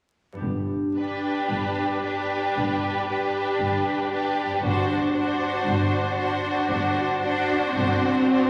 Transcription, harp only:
0.33 4.23 G2 soft
0.33 4.25 B3 soft
0.33 4.26 D4 soft
0.38 4.28 G4 soft
4.45 8.35 G2 soft
4.50 8.40 C4 soft
4.55 8.45 D4 soft
4.59 8.49 F#4 soft

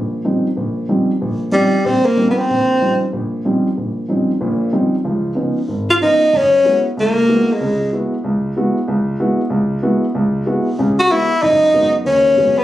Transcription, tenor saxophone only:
1.53 1.87 G3 medium
1.86 2.07 C4 medium
2.06 2.29 A#3 medium
2.31 2.39 B3 medium
2.38 3.02 C4 medium
5.90 5.95 F4 medium
6.02 6.38 D#4 medium
6.36 6.86 C#4 loud
7.00 7.54 A#3 medium
7.53 7.94 G#3 medium
10.99 11.13 F#4 medium
11.11 11.44 E4 medium
11.43 11.94 D#4 loud
12.06 12.59 C#4 medium
12.58 12.64 B3 medium

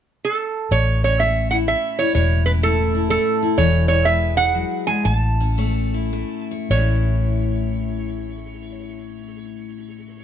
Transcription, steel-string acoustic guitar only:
0.71 2.14 A2 medium
1.04 2.13 C#4 soft
1.19 1.66 A3 medium
1.19 2.13 C#5 medium
1.51 1.99 E4 medium
1.67 2.13 A3 medium
2.00 2.63 E4 medium
2.15 3.58 A2 medium
2.47 3.57 C#4 medium
2.63 3.10 A3 medium
2.63 2.94 E4 medium
2.95 3.42 E4 medium
3.11 3.56 A3 medium
3.43 3.91 E4 medium
3.58 4.54 E3 medium
3.91 5.40 E4 medium
4.06 4.87 G#3 medium
4.06 5.04 B4 medium
4.38 5.04 G#4 medium
4.55 4.88 F#3 medium
4.88 5.06 G#3 medium
5.06 6.70 A2 medium
5.40 6.69 C#4 medium
5.58 6.12 A3 medium
5.58 6.50 C#5 medium
5.94 6.76 E4 medium
6.13 6.68 A3 medium
6.51 6.69 C#5 medium
6.71 10.24 A2 medium
6.71 10.24 A3 medium
6.71 10.24 C#4 soft
6.77 10.24 E4 soft
6.77 10.24 C#5 medium

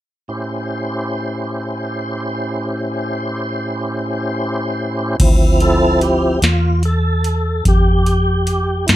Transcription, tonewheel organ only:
0.28 5.16 A2 soft
0.28 5.16 C#4 medium
0.28 5.16 E4 medium
0.28 5.16 G4 medium
0.28 5.17 C5 soft
5.20 6.39 F3 medium
5.20 6.39 C4 soft
5.20 6.39 E4 medium
5.62 6.01 A4 medium
6.02 6.42 G4 medium
6.43 6.83 F4 medium
6.85 7.64 A4 medium
7.68 8.86 G4 medium
8.87 8.91 E4 medium

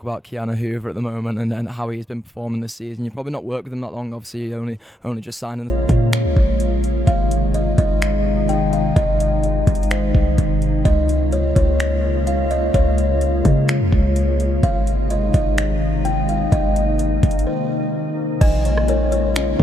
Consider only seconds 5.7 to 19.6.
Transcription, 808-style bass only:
5.70 5.86 A#1 loud
5.89 6.26 A#2 loud
6.25 6.36 C#2 loud
6.37 7.05 A#1 loud
7.07 7.75 G#1 loud
7.78 8.92 G#1 loud
8.96 9.64 G#1 loud
9.67 10.13 G#1 loud
10.15 10.37 C2 loud
10.38 10.84 G#1 loud
10.85 11.53 C#2 loud
11.56 12.70 C#2 loud
12.74 13.42 C#2 loud
13.45 13.82 C#3 loud
13.80 13.92 F2 loud
13.92 14.60 C#2 loud
14.63 15.31 G#1 loud
15.34 16.48 G#1 loud
16.52 17.20 G#1 loud
17.23 17.46 G#1 loud
18.41 19.55 A#1 loud
19.60 19.63 A#2 loud

